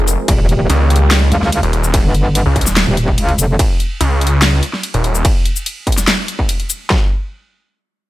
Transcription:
Already playing: F1 F3 G#3 C4 G#4 A#4
0.08 closed hi-hat, shaker
0.28 D#1 D#3 G3 A#3 G4, kick, closed hi-hat, ride
0.49 closed hi-hat
0.70 C#2, closed hi-hat, ride
0.90 closed hi-hat
0.96 closed hi-hat
1.11 snare, clap, closed hi-hat, ride
1.32 C#2, closed hi-hat
1.42 C#2, snare
1.52 closed hi-hat, ride
1.63 D#1, closed hi-hat
1.73 closed hi-hat
1.84 shaker
1.94 kick, closed hi-hat, ride
2.04 G1
2.15 closed hi-hat
2.35 closed hi-hat, ride
2.46 C#2
2.56 kick, closed hi-hat
2.61 closed hi-hat
2.67 D#1, snare, shaker
2.77 snare, clap, closed hi-hat, ride
2.87 D#1
2.97 closed hi-hat
3.08 kick
3.18 C#2, closed hi-hat, ride
3.29 closed hi-hat
3.39 F1, closed hi-hat, shaker
3.59 kick, closed hi-hat, ride
3.80 closed hi-hat
4.01 C#2, closed hi-hat, ride
4.21 closed hi-hat
4.27 closed hi-hat
4.42 snare, clap, closed hi-hat, ride
4.63 closed hi-hat
4.73 snare
4.83 closed hi-hat, ride
4.94 D#1, closed hi-hat
5.04 closed hi-hat
5.15 shaker
5.25 kick, closed hi-hat, ride
5.45 closed hi-hat
5.56 shaker
5.66 closed hi-hat, ride
5.87 kick, closed hi-hat
5.92 closed hi-hat
5.98 snare, closed hi-hat, shaker
6.08 snare, clap, closed hi-hat, ride
6.28 closed hi-hat
6.39 kick
6.49 closed hi-hat, ride
6.60 closed hi-hat
6.70 closed hi-hat, shaker
6.90 kick, snare

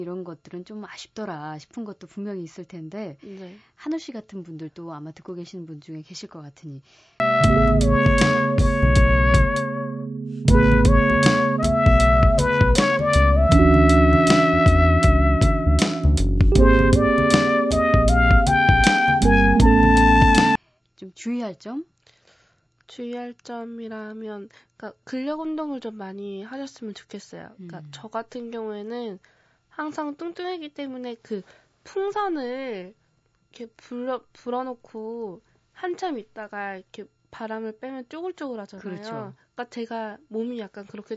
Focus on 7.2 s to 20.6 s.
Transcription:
Already playing: C3 G#3 A#3 G4 E5
7.41 A1 C#3 A3, kick, closed hi-hat, muted conga, low conga
7.47 B3 G4
7.57 G#4
7.68 high conga
7.81 C#5, closed hi-hat
8.06 B1, kick, high conga
8.18 snare, closed hi-hat, muted conga, high conga
8.58 B1 C#5, kick, open hi-hat, muted conga, low conga
8.82 B1, high conga
8.96 kick, closed hi-hat, muted conga
9.34 kick, closed hi-hat, muted conga, high conga
9.56 closed hi-hat
10.45 A1 C#3 A3, kick, closed hi-hat, low conga
10.51 B3 B4
10.55 G#4
10.72 high conga
10.85 C#5, kick, closed hi-hat
11.10 B1, high conga
11.23 snare, closed hi-hat, muted conga, high conga
11.59 D#5, muted conga, low conga
11.63 B1 E5, closed hi-hat
11.86 B1, kick
12.00 closed hi-hat, muted conga
12.23 kick
12.38 B1 B4, closed hi-hat, muted conga, high conga
12.61 B1, kick
12.75 C#5, snare, closed hi-hat
12.99 D5, high conga
13.13 C#2, closed hi-hat, muted conga
13.37 E5
13.49 D2 E3 C#4, kick, closed hi-hat, muted conga, low conga
13.55 D4 F#4
13.74 high conga
13.89 closed hi-hat
14.13 high conga
14.27 snare, closed hi-hat, high conga
14.53 E2
14.66 E2, kick, closed hi-hat, muted conga, low conga
15.03 C#2, kick, closed hi-hat
15.41 kick, closed hi-hat, muted conga, high conga
15.66 D2
15.79 snare, closed hi-hat, muted conga
16.04 D2, high conga
16.17 F#1, closed hi-hat, muted conga
16.41 kick
16.52 A#3 G4, kick, closed hi-hat, low conga
16.56 G#1 C4 C5
16.62 G#4
16.79 high conga
16.93 D5, kick, closed hi-hat
17.18 A#1, high conga
17.31 snare, closed hi-hat, muted conga, high conga
17.71 A#1 D#5, closed hi-hat, muted conga, low conga
17.94 A#1, kick
18.08 F5, closed hi-hat, muted conga
18.31 kick
18.47 A#1 G5, closed hi-hat, high conga
18.69 A#1, kick
18.84 snare, closed hi-hat
19.08 high conga
19.21 G1 G3 A#3 C4 G#5, closed hi-hat, muted conga
19.25 A#4
19.56 A3 B3, kick, closed hi-hat, muted conga, low conga
19.61 A1 C#4 A5
19.66 A4
19.83 high conga
19.97 closed hi-hat
20.21 kick, high conga
20.35 snare, closed hi-hat, muted conga, high conga

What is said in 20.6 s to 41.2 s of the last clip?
좀 주의할 점 주의할 점이라면, 그러니까 근력 운동을 좀 많이 하셨으면 좋겠어요. 그러니까 음. 저 같은 경우에는 항상 뚱뚱하기 때문에 그 풍선을 이렇게 불어 불어놓고 한참 있다가 이렇게 바람을 빼면 쪼글쪼글 하잖아요. 그렇죠. 그러니까 제가 몸이 약간 그렇게